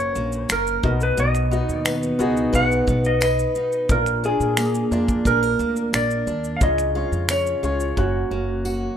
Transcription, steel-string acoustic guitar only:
0.00 0.83 F#2 medium
0.00 0.14 A#3 medium
0.00 0.90 C#4 medium
0.00 0.48 A#4 medium
0.15 0.90 A#3 medium
0.49 0.90 A#4 medium
0.83 1.16 B2 medium
1.17 3.89 B2 medium
1.51 2.18 D#4 medium
1.85 2.86 B3 medium
2.19 3.54 D#4 medium
2.53 3.20 B4 medium
2.87 3.96 B3 medium
3.21 3.96 B4 medium
3.56 3.96 D#4 soft
3.89 6.61 A#2 medium
4.24 4.91 D4 medium
4.57 5.58 A#3 medium
4.92 6.26 D4 medium
5.26 5.43 G#4 medium
5.43 5.92 A#4 medium
5.59 6.68 A#3 medium
5.93 6.68 A#4 medium
6.27 6.68 D4 medium
6.61 8.04 C#3 medium
6.95 7.62 F4 medium
7.30 8.31 C#4 medium
7.63 8.04 F4 medium
7.97 8.97 F#2 medium
8.31 8.97 A#3 medium
8.65 8.97 F#4 medium

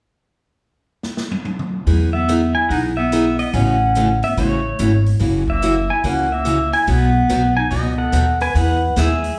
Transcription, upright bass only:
1.86 2.53 E2 medium
2.70 3.37 B1 medium
3.53 4.20 A1 loud
4.37 4.72 A1 medium
4.79 5.14 G#1 medium
5.20 5.87 F#1 medium
6.04 6.71 C#2 medium
6.88 7.21 B1 loud
7.29 7.64 B1 medium
7.71 8.06 C#2 medium
8.12 8.48 D#2 medium
8.55 8.88 E2 loud
8.96 9.32 D#2 medium

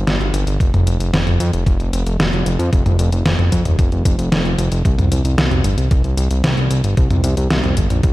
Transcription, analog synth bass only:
0.07 0.18 G1 loud
0.20 0.32 G1 medium
0.33 0.45 G1 medium
0.47 0.58 G1 medium
0.60 0.72 F1 loud
0.74 0.85 F1 medium
0.87 0.98 F1 loud
1.00 1.11 F1 medium
1.13 1.25 F1 loud
1.27 1.38 F1 medium
1.40 1.51 F2 loud
1.53 1.65 F1 medium
1.66 1.78 F1 loud
1.80 1.91 F1 medium
1.93 2.04 F1 medium
2.06 2.18 F1 medium
2.20 2.31 F1 loud
2.33 2.44 F1 medium
2.46 2.57 F1 loud
2.59 2.71 F2 medium
2.73 2.84 F1 loud
2.86 2.97 F1 medium
2.99 3.10 F1 medium
3.12 3.24 F1 medium
3.25 3.37 F1 loud
3.39 3.50 F1 medium
3.52 3.64 F2 loud
3.66 3.77 D#1 medium
3.79 3.90 F1 loud
3.92 4.03 F1 medium
4.05 4.17 F1 medium
4.18 4.30 F1 medium
4.32 4.43 F1 loud
4.45 4.56 F1 medium
4.58 4.70 F1 loud
4.72 4.83 F1 medium
4.85 4.96 C2 loud
4.98 5.09 C2 medium
5.11 5.23 C2 medium
5.25 5.36 C2 medium
5.38 5.49 C2 loud
5.51 5.62 C2 medium
5.64 5.76 G1 medium
5.78 5.89 C2 medium
5.91 6.02 C2 loud
6.04 6.16 C2 medium
6.17 6.29 C2 medium
6.31 6.42 C2 medium
6.44 6.55 C2 loud
6.57 6.69 C2 medium
6.71 6.82 C2 medium
6.84 6.95 G1 medium
6.97 7.09 C2 loud
7.10 7.22 C2 medium
7.24 7.35 C2 medium
7.37 7.48 C2 medium
7.50 7.62 C2 loud
7.64 7.75 C2 medium
7.77 7.88 G1 loud
7.90 8.02 A#1 medium
8.03 8.12 C2 loud

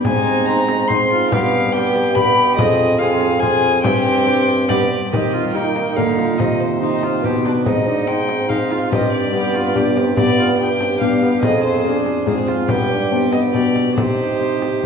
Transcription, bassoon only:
0.04 1.33 G#2 medium
1.32 2.60 G2 medium
2.58 3.84 F2 medium
3.84 4.68 G2 medium
4.69 4.90 G2 medium
5.12 5.99 D#3 medium
5.97 6.38 D3 medium
6.39 7.25 C3 medium
7.24 7.68 B2 medium
7.66 8.92 G#2 medium
8.92 9.33 G2 medium
9.34 11.40 G2 medium
11.43 11.98 F2 medium
12.28 12.71 G#2 medium
12.70 13.56 G2 medium
13.55 13.97 B2 medium
13.98 14.86 C3 medium

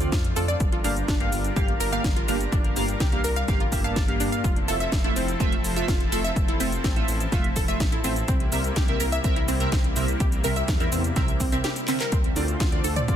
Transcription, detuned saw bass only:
0.12 0.31 F2 loud
0.36 0.55 F2 loud
0.60 0.79 G1 loud
0.84 1.03 G1 loud
1.08 1.27 G1 medium
1.32 1.51 G1 loud
1.56 1.75 G1 medium
1.80 1.99 G1 medium
2.04 2.23 G1 loud
2.28 2.47 G1 loud
2.52 2.71 G1 medium
2.76 2.95 G1 medium
3.00 3.19 C2 loud
3.24 3.43 C2 loud
3.48 3.67 G1 loud
3.72 3.91 G1 loud
3.96 4.15 G1 loud
4.20 4.30 G1 medium
4.44 4.63 F1 loud
4.68 4.87 F1 loud
4.92 5.11 F1 medium
5.16 5.35 F1 loud
5.40 5.59 F1 medium
5.64 5.83 F1 medium
5.88 6.07 F1 medium
6.12 6.31 F1 loud
6.36 6.55 F1 medium
6.60 6.79 F1 medium
6.84 7.03 A1 loud
7.08 7.27 A1 loud
7.32 7.51 F1 medium
7.56 7.75 F1 loud
7.80 7.99 A1 loud
8.04 8.23 A1 loud
8.28 8.47 C2 medium
8.52 8.71 C2 loud
8.76 8.95 C2 medium
9.00 9.19 C2 loud
9.24 9.43 C2 medium
9.48 9.67 C2 loud
9.72 9.91 C2 medium
9.96 10.15 C2 loud
10.20 10.39 C2 medium
10.44 10.63 C2 medium
10.68 10.87 E2 loud
10.92 11.11 E2 loud
11.16 11.35 C2 medium
11.40 11.59 C2 loud
12.12 12.31 D2 loud
12.36 12.55 D2 loud
12.60 12.79 D2 medium
12.84 13.03 D2 loud
13.08 13.15 D2 medium

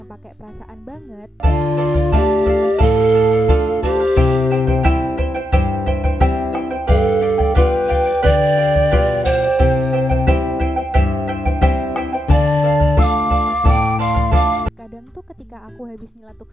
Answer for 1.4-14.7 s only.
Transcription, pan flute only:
1.47 2.16 F4 medium
2.15 2.83 G4 medium
2.81 3.82 A4 loud
3.82 4.81 G4 loud
6.90 7.56 A4 medium
7.55 8.24 B4 loud
8.23 9.24 D5 loud
9.25 10.23 C5 loud
12.32 13.01 D5 loud
13.00 13.69 F5 medium
13.68 13.99 G5 loud
14.00 14.31 F5 medium
14.35 14.65 F5 loud

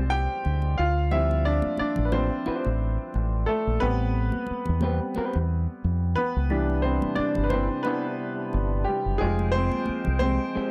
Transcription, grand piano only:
0.00 0.73 F3 medium
0.00 0.78 G3 soft
0.00 0.78 G#3 medium
0.00 0.79 C4 medium
0.00 0.79 F4 medium
0.00 0.79 G#4 medium
0.00 0.79 C5 medium
0.00 0.78 D5 medium
0.10 0.74 G4 medium
0.10 0.79 G5 loud
0.78 1.09 F4 medium
0.78 1.12 F5 medium
1.11 3.77 F3 medium
1.11 3.77 G3 soft
1.11 2.12 C4 soft
1.11 1.43 E4 medium
1.11 1.46 E5 loud
1.45 1.77 D4 medium
1.45 1.78 D5 medium
1.79 2.05 D4 medium
1.79 2.07 D5 medium
2.05 2.12 B4 medium
2.12 3.10 C4 medium
2.12 3.09 C5 medium
3.46 3.79 A3 medium
3.46 3.81 A4 medium
3.80 4.27 G3 soft
3.80 4.81 B3 medium
3.80 4.27 C4 medium
3.80 5.78 B4 loud
4.82 5.12 G3 soft
4.82 5.12 B3 soft
4.82 5.13 C4 soft
6.16 6.80 B3 medium
6.16 6.85 B4 medium
6.50 7.47 E3 medium
6.50 7.48 G3 soft
6.50 7.17 D4 medium
6.82 7.16 C4 medium
6.82 7.18 C5 medium
7.15 7.44 D4 medium
7.15 7.45 D5 medium
7.44 7.51 B4 medium
7.50 7.84 C4 medium
7.50 7.85 C5 medium
7.83 8.83 B3 medium
7.83 8.88 B4 medium
8.85 9.18 G3 medium
8.85 9.19 G4 medium
9.18 9.52 G#3 medium
9.18 9.67 F4 medium
9.18 9.66 G4 medium
9.18 9.54 G#4 medium
9.52 10.18 C4 medium
9.52 10.18 C5 loud
10.19 10.70 C4 medium
10.19 10.70 C5 medium

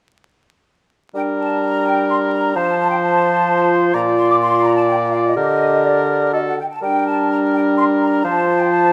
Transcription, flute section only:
1.15 1.21 G5 soft
1.39 1.62 A5 soft
1.62 1.85 A#5 medium
1.86 2.09 G5 soft
2.09 2.15 C6 medium
2.33 2.55 A#5 soft
2.56 2.78 A5 medium
2.79 2.90 A5 medium
2.90 2.95 G5 soft
3.02 3.70 A5 medium
3.93 3.99 A#5 medium
4.17 4.29 C6 medium
4.29 4.35 D6 medium
4.41 4.64 C6 medium
4.64 4.76 A#5 medium
4.76 4.82 A5 medium
4.88 4.94 G5 medium
5.12 5.18 F5 soft
5.25 5.36 D#5 soft
5.37 5.84 D#5 medium
5.86 6.34 D5 soft
6.34 6.40 D#5 soft
6.47 6.58 F#5 soft
6.59 6.64 G5 soft
6.71 6.83 A5 soft
6.82 7.06 G5 medium
7.07 7.30 A5 soft
7.30 7.36 A#5 soft
7.54 7.60 G5 soft
7.77 7.83 C6 medium
8.01 8.24 A#5 soft
8.24 8.46 A5 medium
8.47 8.59 A5 soft
8.59 8.71 G5 soft
8.70 8.92 A5 medium

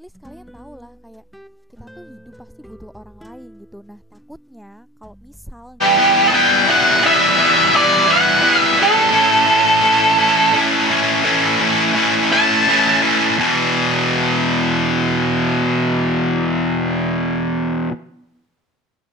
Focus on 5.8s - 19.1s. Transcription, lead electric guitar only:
5.80 6.28 G4 medium
6.28 6.34 A5 medium
6.34 6.70 G5 medium
6.70 7.02 F#5 medium
7.06 7.76 E5 medium
7.76 8.11 D5 medium
8.11 8.60 F#5 medium
8.60 8.76 E5 medium
8.83 10.53 A4 medium
12.32 12.99 A5 medium

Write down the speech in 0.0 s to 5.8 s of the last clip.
least kalian tau lah kayak kita tuh hidup pasti butuh orang lain gitu. Nah takutnya kalau misal